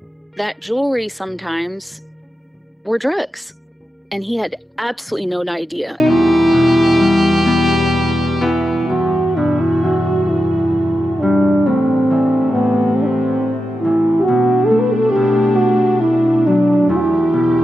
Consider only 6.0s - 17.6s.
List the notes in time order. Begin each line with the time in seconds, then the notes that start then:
Already playing: B2 A3 B3 D#4
6.06 E2 G3 E4 G4
6.53 B2
6.99 G3
7.46 B3
8.41 E3 B3 E4
8.86 E2 G2 E3 F#4
9.36 B2 D4
9.60 E4
9.84 E3 F#4
10.23 F#4
10.29 E4
11.15 E4
11.20 G3 D4
11.66 A2 C3 C4
12.10 E3
12.52 A2 B3
12.95 C4
13.02 C4 D4
13.80 E4
13.85 E3
14.20 F#4 G4
14.26 B2 A3 D4
14.66 A4
14.71 A3
14.79 B4
14.92 G4 A4
15.10 G4
15.15 B2
15.56 F#4
16.01 E4
16.46 F#3 D4
16.89 E2 D3 E4 G4
16.96 E4 F#4
17.33 B2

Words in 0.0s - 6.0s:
that jewelry sometimes were drugs. And he had absolutely no idea.